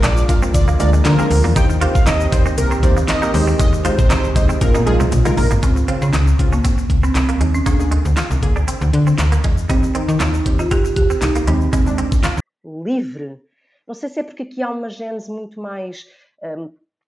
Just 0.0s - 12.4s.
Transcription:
Already playing: D3 F3 G#3 A#3 F4 A#4
0.03 A#1 D4 D5, snare, clap, closed hi-hat, shaker
0.17 shaker
0.29 C2 G#3 D4 F4 A#4 F5, muted clean electric guitar stroke, kick, closed hi-hat, shaker
0.42 C4, shaker
0.54 D2 D5, kick, closed hi-hat, shaker
0.68 A#3, shaker
0.80 D2 G#3 D4 F4 A#4 D5, muted clean electric guitar stroke, closed hi-hat, shaker
0.93 G#3, shaker
1.05 D3 A#4, snare, clap, closed hi-hat, shaker
1.19 G#3 C4 D4 F4 A#4, shaker
1.31 D2, muted clean electric guitar stroke, open hi-hat, shaker
1.44 E2 A#3, shaker
1.56 D#2 D#3 A#3 C4 D#4 G4 C5 G5, kick, closed hi-hat, shaker
1.70 muted clean electric guitar stroke, shaker
1.81 A#3 D#4 F4 G4 C5, closed hi-hat
1.95 C2 F5, kick, shaker
2.06 D#2 D#4 D#5, snare, clap, closed hi-hat, shaker
2.21 shaker
2.32 D#2 A#3 D#4 G4 C5 D5, muted clean electric guitar stroke, kick, closed hi-hat, shaker
2.46 C4, shaker
2.58 C2 A#4, closed hi-hat, shaker
2.71 C4, shaker
2.83 D#2 A#3 D#4 G4 C5 D5, muted clean electric guitar stroke, kick, closed hi-hat, shaker
2.97 A#3, shaker
3.08 D#5, snare, clap, closed hi-hat, shaker
3.22 A#3 D#4 G4 A#4, shaker
3.34 D#2 G#3 D#4 G4 C5, muted clean electric guitar stroke, open hi-hat, shaker
3.47 C4, shaker
3.59 D#2 G#3 D#5, kick, closed hi-hat, shaker
3.73 muted clean electric guitar stroke, shaker
3.85 G#3 D#4 F4 G4 C5, closed hi-hat, shaker
3.98 A#1 C5, kick, shaker
4.10 C2 D#4 C5, snare, clap, closed hi-hat, shaker
4.24 shaker
4.36 D#2 G#3 D#4 G4 C5 D#5, muted clean electric guitar stroke, kick, closed hi-hat, shaker
4.49 C4, shaker
4.61 A#1 F3 G#3 A#3 D#4 F4 A#4, kick, closed hi-hat, high tom, shaker
4.75 A#2 D#4, high tom, shaker
4.86 A#1 G#3 D#4 F4 G#4, muted clean electric guitar stroke, closed hi-hat, mid tom
5.00 C2 C4, mid tom, shaker
5.12 A#1, closed hi-hat, mid tom, shaker
5.25 G#3 A#3 D#4 F4 A#4, closed hi-hat, mid tom, shaker
5.37 A#1 A#4, muted clean electric guitar stroke, floor tom, open hi-hat, shaker
5.51 G#1 A#3, closed hi-hat, floor tom, shaker
5.63 C#2 C#3 C4 C#4 F4, kick, closed hi-hat, shaker
5.76 muted clean electric guitar stroke, shaker
5.88 C#3 C4 F4, closed hi-hat
6.02 C#3 C#4, shaker
6.13 C#2 D#4, snare, clap, closed hi-hat, shaker
6.27 muted clean electric guitar stroke, shaker
6.39 C#2 C#3 C4 F4, kick, closed hi-hat
6.53 A#3 C#4, shaker
6.64 C2 C4, kick, closed hi-hat, shaker
6.78 muted clean electric guitar stroke, shaker
6.90 C#2, kick, closed hi-hat
7.03 C4, shaker
7.15 C2 C4, muted clean electric guitar stroke, snare, clap, closed hi-hat, shaker
7.29 A#3, closed hi-hat, shaker
7.41 D#2 G#3, closed hi-hat
7.54 C#4, shaker
7.66 D2 D3 A#3 D4 G#4, kick, closed hi-hat, shaker
7.79 D3 A#3 G#4, muted clean electric guitar stroke, shaker
7.91 G#3, closed hi-hat
8.05 D2, shaker
8.17 F4, snare, clap, closed hi-hat, shaker
8.31 C2, muted clean electric guitar stroke, shaker
8.43 D3 A#3 G#4, kick, closed hi-hat
8.56 D2 D4, shaker
8.68 C4, closed hi-hat, shaker
8.81 D2, muted clean electric guitar stroke, shaker
8.93 D3, closed hi-hat
9.07 C4, shaker
9.18 D2, muted clean electric guitar stroke, snare, clap, closed hi-hat, shaker
9.32 A#3, closed hi-hat, shaker
9.44 E2 G#3, kick, closed hi-hat
9.58 shaker
9.69 D#2 D#3 C4 D#4 G4, kick, closed hi-hat, shaker
9.83 muted clean electric guitar stroke, shaker
9.95 D#3 C4 D#4, closed hi-hat
10.09 D#3 D#4, shaker
10.20 D#2 F4, snare, clap, closed hi-hat, shaker
10.34 muted clean electric guitar stroke, shaker
10.46 D#2 D#3 C4 G4, kick, closed hi-hat
10.59 D#4 F4, shaker
10.71 C2 C4 G4, kick, closed hi-hat, shaker
10.85 muted clean electric guitar stroke, shaker
10.96 D#2 G4, kick, closed hi-hat
11.10 C4, shaker
11.22 C2 D#4, muted clean electric guitar stroke, snare, clap, closed hi-hat, shaker
11.35 A#3, closed hi-hat, shaker
11.47 D#2 C3 G#3 C4 G4, closed hi-hat
11.61 shaker
11.73 D#2 G#3 C4, kick, closed hi-hat, shaker
11.86 C3 G#3 D4, muted clean electric guitar stroke, shaker
11.98 C4, closed hi-hat
12.12 C2, kick, shaker
12.23 F4, snare, clap, closed hi-hat, shaker
12.37 D#2, muted clean electric guitar stroke

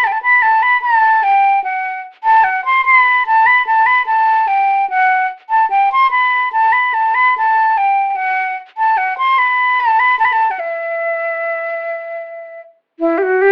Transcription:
0.04 G5 A5
0.12 A5
0.22 B5
0.42 A5
0.63 B5
0.82 A5
1.23 G5
1.64 F#5
2.24 A5
2.44 F#5
2.65 C6
2.86 B5
3.27 A5
3.46 B5
3.67 A5
3.86 B5
4.06 A5
4.48 G5
4.90 F#5
5.50 A5
5.70 G5
5.92 C6
6.11 B5
6.53 A5
6.73 B5
6.94 A5
7.15 B5
7.38 A5
7.78 G5
8.10 G5
8.16 F#5
8.78 A5
8.97 F#5
9.18 C6
9.38 B5
9.80 A5
10.00 B5
10.19 A5
10.25 B5
10.33 A5
10.51 F#5
10.59 E5
13.00 E4
13.18 G4
13.22 F#4
13.42 G4

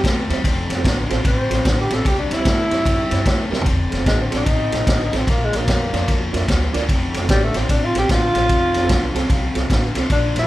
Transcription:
0.04 E2 C3 A3, kick, snare, ride
0.29 E2 C3 G3 C4 E4 G4 C5, snare, ride
0.44 F1 F2 C3, kick, snare, ride
0.69 F1 A4 C5, snare, ride
0.77 C4 F4 A4 C5
0.85 A1 F2 D3, kick, snare, ride
1.10 A1 F2 C3 C4 F4 A4 C5, snare, ride
1.25 A1 F2 C3 C5, kick, snare, ride
1.50 A1 C4 F4 A4 C5, snare, ride
1.65 A1 F2 D3, kick, snare, ride
1.81 G4
1.91 A1 F2 C3 C4 F4 A4 C5, snare, ride
1.95 A4
2.05 C2 C3 G3 G4, kick, snare, ride
2.19 D4
2.30 C2 G4 C5, snare, ride
2.34 E4
2.38 C4 E4 G4 C5
2.45 G2 C3 A3, kick, snare, ride
2.71 G2 C3 G3 C4 E4 G4 C5, snare, ride
2.85 G2 C3 G3, kick, snare, ride
3.10 G2 C4 E4 G4 C5, snare, ride
3.26 E2 C3 A3, kick, snare, ride
3.51 E2 C3 G3 C4 E4 G4 A#4, snare
3.61 F2, floor tom
3.65 F1 C3, kick, snare, ride
3.90 F1 A4 C5, snare, ride
3.98 C4 F4 A4 C5
4.06 A1 F2 D3 G#3, kick, snare, ride
4.21 C4
4.31 A1 F2 C3 C4 F4 A4 D5, snare, ride
4.36 D#4
4.46 A1 F2 C3, kick, snare, ride
4.71 A1 C4 F4 A4 C5, snare, ride
4.87 A1 F2 D3, kick, snare, ride
5.12 A1 F2 C3 C4 F4 A4 C5, snare, ride
5.18 C4
5.27 A#1 A#2 F3 A#3, kick, snare, ride
5.44 G#3
5.52 A#1 A#3 A#4 D5, snare, ride
5.59 D4 F4 A#4 D5
5.67 F2 A#2 G3, kick, snare, ride
5.92 F2 A#2 F3 D4 F4 A#4 D5, snare, ride
6.08 F2 A#2 F3, kick, snare, ride
6.33 F2 D4 F4 A#4 E5, snare, ride
6.48 D2 A#2 G3, kick, snare, ride
6.73 D2 A#2 F3 D4 F4 A#4 D5, snare, ride
6.89 F1 F2 C3, kick, snare, ride
7.14 F1 A4 C5, snare, ride
7.21 C4 F4 A4 C5
7.29 A1 F2 D3 G3, kick, snare, ride
7.44 A3
7.54 A1 F2 C3 C4 F4 A4 C5, snare, ride
7.69 A1 F2 C3 D4, kick, snare, ride
7.85 F4
7.94 A1 C4 F4 G4 A4 C5, snare, ride
8.09 A1 F2 D3 F4, kick, snare, ride
8.35 A1 F2 C3 C4 F4 A4 C5, snare, ride
8.49 F1 F2 C3, kick, snare, ride
8.74 F1 A4 C5, snare, ride
8.82 C4 F4 A4 C5
8.89 C2 F2 D3, kick, snare, ride
9.15 C2 F2 C3 C4 F4 A4 C5 A5, snare, ride
9.30 C2 F2 C3 F5, kick, snare, ride
9.55 C2 C4 F4 A4 C5, snare, ride
9.70 A1 F2 D3 F5, kick, snare, ride
9.95 C2 F2 C3 C4 F4 A4 C5, snare, ride
10.10 A#1 A#2 F3 D4, kick, snare, ride
10.35 A#1 F4 A#4 D5, snare, ride
10.43 D4 F4 A#4

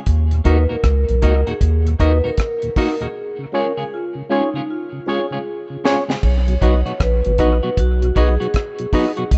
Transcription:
0.06 D#2, kick, closed hi-hat
0.31 D#2 A#2, closed hi-hat
0.44 D#2 A#3 D#4 F#4 A#4 B4 D#5, kick, closed hi-hat
0.69 D#2 A#2 A#3 D#4 F#4 A#4
0.84 C#2, kick, cross-stick, closed hi-hat
1.08 B1 D#2 A#2, closed hi-hat
1.22 C#2 A#3 D#4 F#4 A#4 D#5, kick, closed hi-hat
1.47 D#2 A#2 A#3 D#4 F#4 G#4 A#4, closed hi-hat
1.61 D#2, kick, closed hi-hat
1.85 D#2 A#2, closed hi-hat
1.99 D#2 A#3 D#4 F#4 A#4 B4 D#5, kick, closed hi-hat
2.24 D#2 A#2 A#3 D#4 F#4 A#4
2.38 kick, cross-stick, closed hi-hat
2.62 D#2 A#2, closed hi-hat
2.76 A#3 D#4 F#4 A#4 D#5, kick, open hi-hat
3.00 D#2 A#2 A#3 D#4 F#4 G#4 A#4 D#5, closed hi-hat
3.39 C#3
3.52 G#3 C#4 F4 G#4 A#4 C#5
3.77 C#3 G#3 C#4 F4 G#4
3.94 F4
4.15 C#3
4.29 G#3 C#4 D#4 F4 G#4 C#5
4.54 C#3 G#3 C#4 F4 G#4
4.70 F4
4.92 C#3
5.06 G#3 C#4 F4 G#4 C#5
5.31 C#3 G#3 C#4 F4 G#4 C#5
5.70 C#3
5.84 G#3 C#4 F4 G#4 C#5, snare
6.08 C#3 G#3 C#4 F4 G#4, snare
6.23 B1 C#5, kick, crash
6.48 B2 F#3, closed hi-hat
6.61 B1 F#3 B3 D#4 F#4 B4 D#5, kick, closed hi-hat
6.86 B2 F#3 B3 D#4 F#4, closed hi-hat
7.00 A#1 B4, kick, cross-stick, closed hi-hat
7.25 G#1 B2 F#3, closed hi-hat
7.38 A#1 F#3 B3 D#4 F#4 B4 D#5, kick, cross-stick, closed hi-hat
7.63 B2 F#3 B3 D#4 F#4
7.77 B1 F#4, kick, closed hi-hat
8.02 B2 F#3, closed hi-hat
8.15 B1 F#3 B3 D#4 F#4 G#4 B4 D#5, kick, closed hi-hat
8.40 B2 F#3 B3 D#4 F#4, closed hi-hat
8.54 kick, cross-stick, closed hi-hat
8.79 B2 F#3, closed hi-hat
8.93 F#3 B3 D#4 F#4 B4 D#5, kick, open hi-hat
9.17 B2 F#3 B3 D#4 F#4, closed hi-hat
9.31 C#2 D#5, kick, closed hi-hat

